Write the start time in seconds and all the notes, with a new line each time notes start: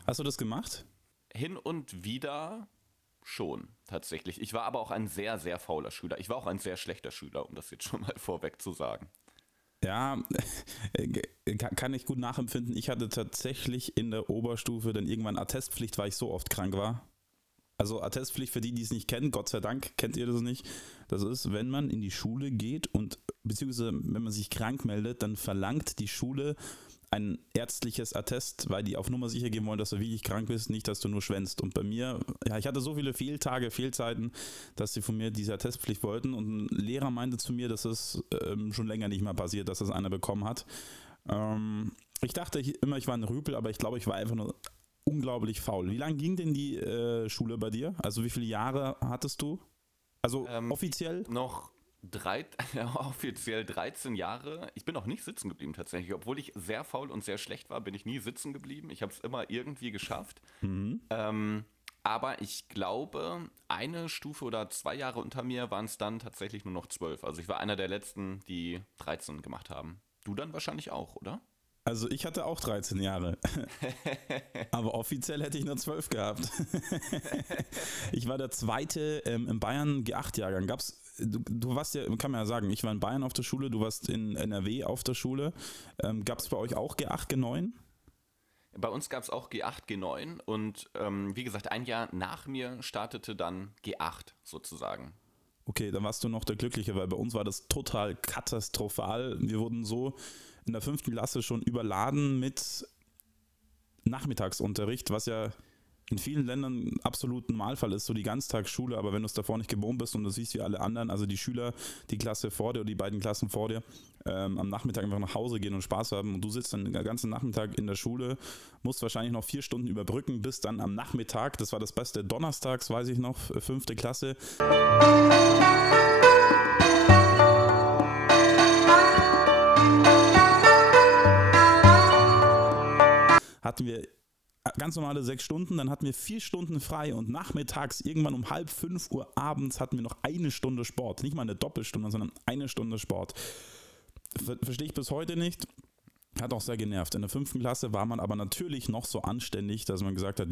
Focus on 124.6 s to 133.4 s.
Already playing: D2 A2 D3 A4
124.70 D5, tabla tin
124.89 A2
125.00 D4, tabla na
125.30 E4, tabla na
125.49 D3
125.60 F#4, tabla te
125.91 A4, tabla na
126.09 D3
126.21 B4, tabla na
126.51 tabla te
126.65 tabla te
126.70 D2
126.80 E4, tabla ke
126.95 tabla te
127.09 F#4, tabla tin, tabla ge
127.31 A2
127.39 D5, tabla na
127.69 tabla na
127.93 D3
128.00 tabla te
128.29 E4, tabla na
128.53 D3
128.58 E4, tabla na
128.87 F#4, tabla na
129.12 D2 D5
129.18 tabla ke
129.33 tabla te
129.46 D5, tabla tin
129.75 A2 D4, tabla na
130.04 E4, tabla na
130.34 D3 F#4, tabla ke
130.52 tabla te
130.63 A4, tabla na
130.93 D3 B4, tabla na
131.25 tabla tin, tabla ge
131.53 D2 E4, tabla na
131.83 F#4, tabla tin, tabla ge
132.12 A2 D5, tabla na
132.42 tabla na
132.71 D3, tabla te
133.00 D5, tabla na
133.29 E4, tabla na
133.34 D3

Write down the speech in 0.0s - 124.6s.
Hast du das gemacht? Hin und wieder schon, tatsächlich. Ich war aber auch ein sehr, sehr fauler Schüler. Ich war auch ein sehr schlechter Schüler, um das jetzt schon mal vorweg zu sagen. Ja, kann ich gut nachempfinden. Ich hatte tatsächlich in der Oberstufe dann irgendwann Attestpflicht, weil ich so oft krank war. Also Attestpflicht für die, die es nicht kennen, Gott sei Dank kennt ihr das nicht. Das ist, wenn man in die Schule geht und beziehungsweise wenn man sich krank meldet, dann verlangt die Schule ein ärztliches Attest, weil die auf Nummer sicher gehen wollen, dass du wirklich krank bist, nicht, dass du nur schwänzt. Und bei mir, ja, ich hatte so viele Fehltage, Fehlzeiten, dass sie von mir diese Attestpflicht wollten. Und ein Lehrer meinte zu mir, dass es ähm, schon länger nicht mehr passiert, dass das einer bekommen hat. Ähm, ich dachte ich, immer, ich war ein Rüpel, aber ich glaube, ich war einfach nur unglaublich faul. Wie lange ging denn die äh, Schule bei dir? Also wie viele Jahre hattest du? Also ähm, offiziell? Noch drei, offiziell 13 Jahre. Ich bin auch nicht sitzen geblieben tatsächlich. Obwohl ich sehr faul und sehr schlecht war, bin ich nie sitzen geblieben. Ich habe es immer irgendwie geschafft. Mhm. Ähm, aber ich glaube, eine Stufe oder zwei Jahre unter mir waren es dann tatsächlich nur noch zwölf. Also ich war einer der letzten, die 13 gemacht haben. Du dann wahrscheinlich auch, oder? Also ich hatte auch 13 Jahre. Aber offiziell hätte ich nur 12 gehabt. ich war der zweite ähm, im Bayern G8-Jahrgang. Gab's du, du warst ja, kann man ja sagen, ich war in Bayern auf der Schule, du warst in NRW auf der Schule. Ähm, gab es bei euch auch G8, G9? Bei uns gab es auch G8, G9 und ähm, wie gesagt, ein Jahr nach mir startete dann G8 sozusagen. Okay, dann warst du noch der Glückliche, weil bei uns war das total katastrophal. Wir wurden so in der fünften Klasse schon überladen mit Nachmittagsunterricht, was ja in vielen Ländern absolut Normalfall ist, so die Ganztagsschule, aber wenn du es davor nicht gewohnt bist und du siehst wie alle anderen, also die Schüler, die Klasse vor dir oder die beiden Klassen vor dir, ähm, am Nachmittag einfach nach Hause gehen und Spaß haben und du sitzt dann den ganzen Nachmittag in der Schule, musst wahrscheinlich noch vier Stunden überbrücken, bis dann am Nachmittag, das war das Beste, donnerstags, weiß ich noch, fünfte Klasse,